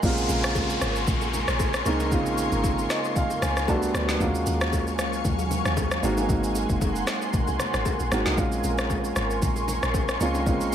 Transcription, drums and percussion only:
0.03 kick loud
0.03 low conga medium
0.03 shaker medium
0.17 shaker medium
0.29 high bongo soft
0.29 shaker medium
0.43 cross-stick loud
0.43 shaker soft
0.55 kick loud
0.55 high bongo medium
0.55 shaker medium
0.70 shaker medium
0.81 cross-stick medium
0.81 shaker loud
0.96 shaker soft
1.07 kick loud
1.07 low conga medium
1.07 shaker medium
1.21 high bongo soft
1.21 shaker soft
1.33 low bongo medium
1.33 low conga medium
1.33 shaker medium
1.48 cross-stick medium
1.48 shaker medium
1.59 kick medium
1.59 high bongo medium
1.59 low bongo medium
1.59 shaker medium
1.74 cross-stick loud
1.74 shaker medium
1.86 shaker medium
2.00 low bongo medium
2.00 shaker medium
2.12 kick loud
2.12 low conga medium
2.12 shaker medium
2.26 shaker medium
2.38 high bongo soft
2.38 shaker medium
2.52 shaker medium
2.64 kick medium
2.64 high bongo medium
2.64 shaker medium
2.79 shaker medium
2.90 cross-stick medium
2.90 snare medium
2.90 shaker loud
3.04 shaker soft
3.16 kick loud
3.16 low conga medium
3.16 shaker medium
3.30 high bongo medium
3.30 shaker medium
3.42 cross-stick loud
3.42 low bongo medium
3.42 low conga medium
3.42 shaker medium
3.57 cross-stick medium
3.57 shaker medium
3.68 kick medium
3.68 high bongo medium
3.68 low bongo medium
3.68 shaker medium
3.83 shaker medium
3.95 cross-stick loud
3.95 shaker medium
4.09 snare medium
4.09 low bongo medium
4.09 shaker medium
4.20 kick loud
4.20 low conga medium
4.20 shaker medium
4.35 shaker medium
4.47 high bongo soft
4.47 shaker medium
4.61 cross-stick loud
4.61 shaker medium
4.73 kick medium
4.73 high bongo medium
4.73 shaker medium
4.87 shaker medium
4.99 cross-stick medium
4.99 shaker medium
5.13 shaker soft
5.25 kick loud
5.25 low conga medium
5.25 shaker medium
5.39 high bongo medium
5.39 shaker medium
5.51 low bongo medium
5.51 low conga medium
5.51 shaker medium
5.65 cross-stick medium
5.65 shaker medium
5.77 kick medium
5.77 high bongo medium
5.77 low bongo medium
5.77 shaker medium
5.91 cross-stick medium
5.91 shaker medium
6.03 shaker medium
6.17 low bongo medium
6.17 shaker medium
6.29 kick loud
6.29 low conga medium
6.29 shaker medium
6.44 shaker medium
6.55 high bongo soft
6.55 shaker medium
6.69 kick medium
6.69 shaker soft
6.81 kick loud
6.81 high bongo medium
6.81 shaker medium
6.96 shaker medium
7.07 cross-stick medium
7.07 snare medium
7.07 shaker medium
7.22 shaker soft
7.33 kick loud
7.33 low conga medium
7.33 shaker medium
7.48 high bongo soft
7.48 shaker medium
7.59 cross-stick medium
7.59 low bongo medium
7.59 low conga medium
7.59 shaker medium
7.74 cross-stick medium
7.74 shaker medium
7.85 kick medium
7.85 high bongo medium
7.85 low bongo medium
7.85 shaker medium
8.00 shaker medium
8.12 cross-stick loud
8.12 shaker medium
8.26 snare medium
8.26 low bongo medium
8.26 shaker medium
8.38 kick loud
8.38 low conga medium
8.38 shaker medium
8.52 shaker medium
8.64 high bongo soft
8.64 shaker medium
8.78 cross-stick loud
8.78 shaker soft
8.90 kick medium
8.90 high bongo medium
8.90 shaker medium
9.04 shaker medium
9.16 cross-stick medium
9.16 shaker loud
9.30 shaker soft
9.42 kick loud
9.42 low conga medium
9.42 shaker medium
9.56 high bongo medium
9.56 shaker medium
9.68 low bongo medium
9.68 low conga medium
9.68 shaker medium
9.83 cross-stick medium
9.83 shaker medium
9.94 kick loud
9.94 high bongo medium
9.94 low bongo medium
9.94 shaker medium
10.09 cross-stick medium
10.09 shaker medium
10.21 shaker medium
10.35 low bongo medium
10.35 shaker medium
10.46 kick loud
10.46 low conga medium
10.46 shaker medium
10.61 shaker medium

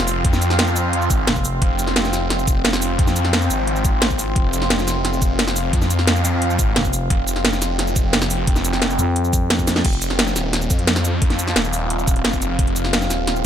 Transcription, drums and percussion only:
0.07 open hi-hat medium
0.07 cabasa medium
0.25 kick loud
0.25 closed hi-hat loud
0.33 snare soft
0.33 cabasa soft
0.42 closed hi-hat medium
0.42 cabasa medium
0.50 snare soft
0.59 snare loud
0.59 closed hi-hat loud
0.67 cabasa soft
0.76 closed hi-hat medium
0.76 cabasa medium
0.93 closed hi-hat loud
1.02 cabasa soft
1.10 kick loud
1.10 closed hi-hat medium
1.10 cabasa medium
1.27 snare loud
1.27 closed hi-hat medium
1.36 kick medium
1.36 cabasa soft
1.45 open hi-hat medium
1.45 cabasa medium
1.62 kick loud
1.62 closed hi-hat medium
1.79 closed hi-hat medium
1.79 cabasa medium
1.87 snare soft
1.96 snare loud
1.96 closed hi-hat loud
2.05 snare soft
2.05 cabasa soft
2.13 snare soft
2.13 closed hi-hat medium
2.13 cabasa medium
2.30 snare soft
2.30 closed hi-hat medium
2.39 cabasa soft
2.47 kick loud
2.47 closed hi-hat medium
2.47 cabasa medium
2.65 snare loud
2.65 closed hi-hat medium
2.73 snare medium
2.73 cabasa soft
2.82 open hi-hat medium
2.82 cabasa medium
2.99 kick loud
2.99 closed hi-hat medium
3.07 snare soft
3.07 cabasa soft
3.16 closed hi-hat medium
3.16 cabasa medium
3.25 snare soft
3.33 snare loud
3.33 closed hi-hat medium
3.42 cabasa soft
3.50 closed hi-hat medium
3.50 cabasa medium
3.67 closed hi-hat medium
3.76 cabasa soft
3.85 kick loud
3.85 closed hi-hat medium
3.85 cabasa medium
4.02 snare loud
4.02 closed hi-hat medium
4.10 kick medium
4.10 cabasa soft
4.19 open hi-hat medium
4.19 cabasa medium
4.36 kick loud
4.36 closed hi-hat medium
4.53 closed hi-hat medium
4.53 cabasa medium
4.62 snare soft
4.70 snare loud
4.70 closed hi-hat medium
4.79 snare soft
4.79 cabasa soft
4.88 snare soft
4.88 closed hi-hat medium
4.88 cabasa medium
5.05 snare soft
5.05 closed hi-hat medium
5.13 cabasa soft
5.22 kick loud
5.22 closed hi-hat medium
5.22 cabasa medium
5.39 snare loud
5.39 closed hi-hat medium
5.47 snare medium
5.47 cabasa soft
5.56 open hi-hat medium
5.56 cabasa medium
5.73 kick loud
5.73 closed hi-hat loud
5.82 snare soft
5.82 cabasa soft
5.90 closed hi-hat medium
5.90 cabasa medium
5.99 snare soft
6.07 snare loud
6.07 closed hi-hat medium
6.16 cabasa soft
6.25 closed hi-hat medium
6.25 cabasa medium
6.42 closed hi-hat medium
6.50 cabasa soft
6.59 kick loud
6.59 closed hi-hat medium
6.59 cabasa medium
6.76 snare loud
6.76 closed hi-hat medium
6.85 kick medium
6.85 cabasa soft
6.93 open hi-hat medium
6.93 cabasa medium
7.10 kick loud
7.10 closed hi-hat loud
7.27 closed hi-hat medium
7.27 cabasa medium
7.36 snare soft
7.45 snare loud
7.45 closed hi-hat loud
7.53 snare soft
7.53 cabasa soft
7.62 snare soft
7.62 closed hi-hat medium
7.62 cabasa medium
7.79 snare soft
7.79 closed hi-hat loud
7.87 cabasa soft
7.96 kick loud
7.96 closed hi-hat medium
7.96 cabasa medium
8.13 snare loud
8.13 closed hi-hat loud
8.22 snare medium
8.22 cabasa soft
8.30 open hi-hat medium
8.30 cabasa medium
8.47 kick loud
8.47 closed hi-hat loud
8.56 snare soft
8.56 cabasa soft
8.65 closed hi-hat medium
8.65 cabasa medium
8.73 snare soft
8.82 snare loud
8.82 closed hi-hat loud
8.90 cabasa soft
8.99 closed hi-hat medium
8.99 cabasa medium
9.16 closed hi-hat loud
9.25 cabasa soft
9.33 kick loud
9.33 closed hi-hat medium
9.33 cabasa medium
9.50 snare loud
9.50 closed hi-hat loud
9.59 kick medium
9.59 cabasa soft
9.67 snare medium
9.67 open hi-hat medium
9.67 cabasa medium
9.76 snare medium
9.85 kick loud
9.85 closed hi-hat loud
9.85 crash loud
9.93 closed hi-hat soft
10.02 closed hi-hat medium
10.02 cabasa medium
10.10 snare soft
10.19 snare loud
10.19 closed hi-hat loud
10.27 snare soft
10.27 cabasa soft
10.36 snare soft
10.36 closed hi-hat medium
10.36 cabasa medium
10.53 snare medium
10.53 closed hi-hat loud
10.62 cabasa soft
10.70 kick loud
10.70 closed hi-hat medium
10.70 cabasa medium
10.79 closed hi-hat soft
10.87 snare loud
10.87 closed hi-hat loud
10.96 snare medium
10.96 cabasa soft
11.05 closed hi-hat medium
11.05 cabasa medium
11.22 kick loud
11.22 closed hi-hat medium
11.30 snare soft
11.30 closed hi-hat soft
11.39 closed hi-hat medium
11.39 cabasa medium
11.47 snare soft
11.56 snare loud
11.56 closed hi-hat loud
11.65 cabasa soft
11.73 open hi-hat medium
11.73 cabasa medium
11.90 closed hi-hat medium
11.99 cabasa soft
12.07 kick loud
12.07 closed hi-hat medium
12.07 cabasa medium
12.16 closed hi-hat soft
12.25 snare loud
12.25 closed hi-hat medium
12.33 kick medium
12.33 cabasa soft
12.42 closed hi-hat medium
12.42 cabasa medium
12.59 kick loud
12.59 closed hi-hat medium
12.67 closed hi-hat soft
12.76 closed hi-hat medium
12.76 cabasa medium
12.85 snare soft
12.93 snare loud
12.93 closed hi-hat medium
13.02 snare soft
13.02 cabasa soft
13.10 snare soft
13.10 closed hi-hat medium
13.10 cabasa medium
13.27 snare medium
13.27 closed hi-hat medium
13.36 cabasa soft

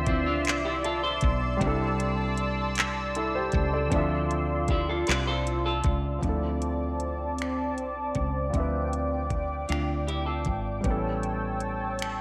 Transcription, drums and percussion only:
0.07 kick medium
0.07 closed hi-hat soft
0.45 clap loud
0.45 closed hi-hat medium
0.84 closed hi-hat medium
1.21 kick loud
1.21 closed hi-hat medium
1.61 kick loud
1.61 closed hi-hat medium
2.00 closed hi-hat medium
2.37 closed hi-hat medium
2.75 clap loud
2.75 closed hi-hat medium
3.15 closed hi-hat medium
3.52 kick loud
3.52 closed hi-hat medium
3.92 kick loud
3.92 closed hi-hat medium
4.31 closed hi-hat medium
4.68 kick medium
4.68 closed hi-hat soft
5.07 clap loud
5.07 closed hi-hat medium
5.47 closed hi-hat medium
5.84 kick loud
5.84 closed hi-hat medium
6.23 kick medium
6.23 closed hi-hat medium
6.62 closed hi-hat soft
7.00 closed hi-hat soft
7.38 finger snap medium
7.38 closed hi-hat medium
7.78 closed hi-hat soft
8.15 kick medium
8.15 closed hi-hat soft
8.54 kick medium
8.54 closed hi-hat medium
8.93 closed hi-hat soft
9.30 kick medium
9.30 closed hi-hat soft
9.69 finger snap medium
9.69 closed hi-hat medium
10.08 closed hi-hat soft
10.45 kick medium
10.45 closed hi-hat soft
10.84 kick medium
10.84 closed hi-hat medium
11.23 closed hi-hat soft
11.60 closed hi-hat soft
11.99 finger snap loud
11.99 closed hi-hat medium

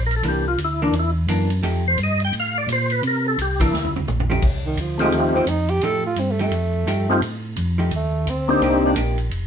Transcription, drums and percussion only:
0.11 ride medium
0.23 ride medium
0.58 hi-hat pedal medium
0.58 ride medium
0.93 ride medium
1.28 hi-hat pedal medium
1.28 ride medium
1.50 ride medium
1.63 ride medium
1.98 hi-hat pedal medium
1.98 ride medium
2.20 ride medium
2.33 ride medium
2.69 hi-hat pedal medium
2.69 ride medium
2.90 ride medium
3.03 ride medium
3.38 hi-hat pedal medium
3.38 ride medium
3.60 kick medium
3.60 ride medium
3.73 snare medium
3.84 floor tom medium
3.96 floor tom medium
4.08 hi-hat pedal medium
4.08 mid tom medium
4.20 floor tom medium
4.31 floor tom loud
4.42 kick medium
4.42 crash medium
4.77 hi-hat pedal medium
4.77 ride medium
4.99 ride medium
5.12 ride medium
5.47 hi-hat pedal medium
5.47 ride medium
5.68 ride medium
5.81 ride medium
6.16 hi-hat pedal medium
6.16 ride medium
6.39 ride medium
6.51 ride medium
6.87 hi-hat pedal medium
6.87 ride medium
7.22 ride medium
7.56 hi-hat pedal medium
7.56 ride medium
7.91 ride medium
8.27 hi-hat pedal medium
8.27 ride medium
8.62 ride medium
8.96 hi-hat pedal medium
8.96 ride medium
9.18 ride medium
9.31 ride medium

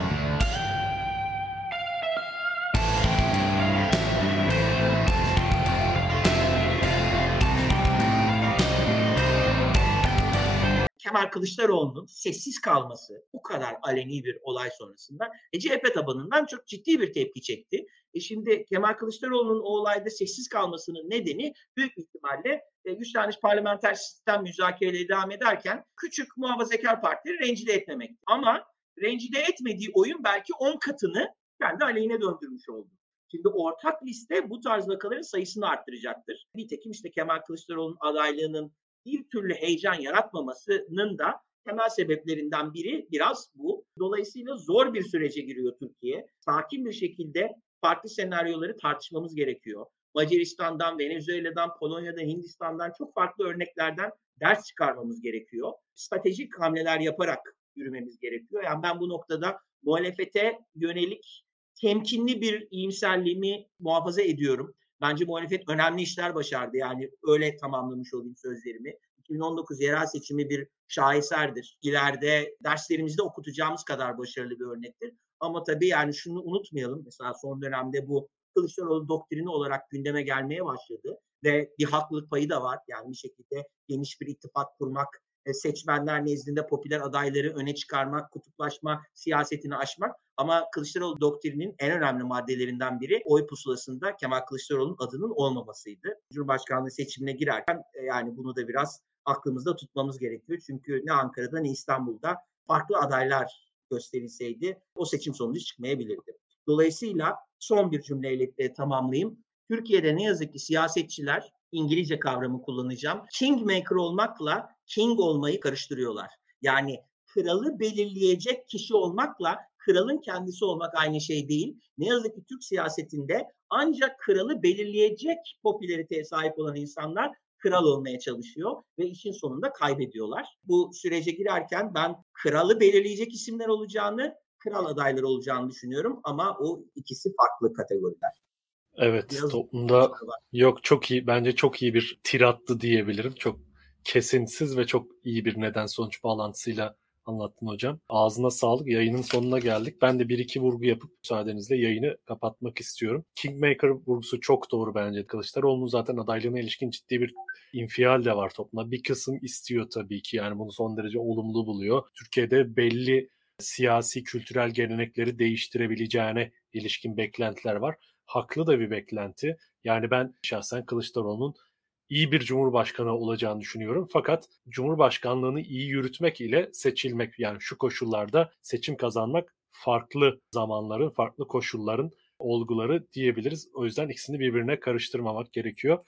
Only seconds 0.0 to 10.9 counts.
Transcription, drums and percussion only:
0.41 kick loud
0.41 crash loud
2.75 kick loud
2.75 crash loud
2.75 crash medium
3.04 kick medium
3.19 kick loud
3.34 crash medium
3.92 snare loud
3.92 crash medium
4.50 crash medium
5.08 kick loud
5.08 crash medium
5.23 snare soft
5.37 kick medium
5.52 kick medium
5.66 crash medium
6.24 snare loud
6.24 crash medium
6.83 crash medium
7.41 kick loud
7.41 crash medium
7.57 snare soft
7.70 kick loud
7.85 kick loud
8.00 crash medium
8.58 snare loud
8.58 crash medium
9.17 crash medium
9.74 kick loud
9.74 crash medium
10.04 kick loud
10.18 kick loud
10.33 crash medium

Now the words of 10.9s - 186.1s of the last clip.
Kemal Kılıçdaroğlu'nun sessiz kalması bu kadar aleni bir olay sonrasında e, CHP tabanından çok ciddi bir tepki çekti. E şimdi Kemal Kılıçdaroğlu'nun o olayda sessiz kalmasının nedeni büyük ihtimalle e, güçlenmiş parlamenter sistem müzakereleri devam ederken küçük muhafazakar partileri rencide etmemek. Ama rencide etmediği oyun belki 10 katını kendi aleyhine döndürmüş oldu. Şimdi ortak liste bu tarz vakaların sayısını arttıracaktır. Nitekim işte Kemal Kılıçdaroğlu'nun adaylığının bir türlü heyecan yaratmamasının da temel sebeplerinden biri biraz bu. Dolayısıyla zor bir sürece giriyor Türkiye. Sakin bir şekilde farklı senaryoları tartışmamız gerekiyor. Macaristan'dan, Venezuela'dan, Polonya'dan, Hindistan'dan çok farklı örneklerden ders çıkarmamız gerekiyor. Stratejik hamleler yaparak yürümemiz gerekiyor. Yani ben bu noktada muhalefete yönelik temkinli bir iyimserliğimi muhafaza ediyorum. Bence muhalefet önemli işler başardı. Yani öyle tamamlamış olayım sözlerimi. 2019 yerel seçimi bir şaheserdir. İleride derslerimizde okutacağımız kadar başarılı bir örnektir. Ama tabii yani şunu unutmayalım. Mesela son dönemde bu Kılıçdaroğlu doktrini olarak gündeme gelmeye başladı. Ve bir haklılık payı da var. Yani bir şekilde geniş bir ittifak kurmak, e, seçmenler nezdinde popüler adayları öne çıkarmak, kutuplaşma siyasetini aşmak. Ama Kılıçdaroğlu doktrinin en önemli maddelerinden biri oy pusulasında Kemal Kılıçdaroğlu'nun adının olmamasıydı. Cumhurbaşkanlığı seçimine girerken e, yani bunu da biraz aklımızda tutmamız gerekiyor. Çünkü ne Ankara'da ne İstanbul'da farklı adaylar gösterilseydi o seçim sonucu çıkmayabilirdi. Dolayısıyla son bir cümleyle e, tamamlayayım. Türkiye'de ne yazık ki siyasetçiler İngilizce kavramı kullanacağım. Kingmaker olmakla king olmayı karıştırıyorlar. Yani kralı belirleyecek kişi olmakla kralın kendisi olmak aynı şey değil. Ne yazık ki Türk siyasetinde ancak kralı belirleyecek popülariteye sahip olan insanlar kral olmaya çalışıyor ve işin sonunda kaybediyorlar. Bu sürece girerken ben kralı belirleyecek isimler olacağını, kral adayları olacağını düşünüyorum ama o ikisi farklı kategoriler. Evet Biraz toplumda yok çok iyi bence çok iyi bir tirattı diyebilirim. Çok kesintisiz ve çok iyi bir neden sonuç bağlantısıyla anlattın hocam. Ağzına sağlık. Yayının sonuna geldik. Ben de bir iki vurgu yapıp müsaadenizle yayını kapatmak istiyorum. Kingmaker vurgusu çok doğru bence. Kılıçdaroğlu'nun zaten adaylığına ilişkin ciddi bir infial de var toplumda. Bir kısım istiyor tabii ki yani bunu son derece olumlu buluyor. Türkiye'de belli siyasi kültürel gelenekleri değiştirebileceğine ilişkin beklentiler var. Haklı da bir beklenti. Yani ben şahsen Kılıçdaroğlu'nun iyi bir cumhurbaşkanı olacağını düşünüyorum. Fakat cumhurbaşkanlığını iyi yürütmek ile seçilmek yani şu koşullarda seçim kazanmak farklı zamanların, farklı koşulların olguları diyebiliriz. O yüzden ikisini birbirine karıştırmamak gerekiyor.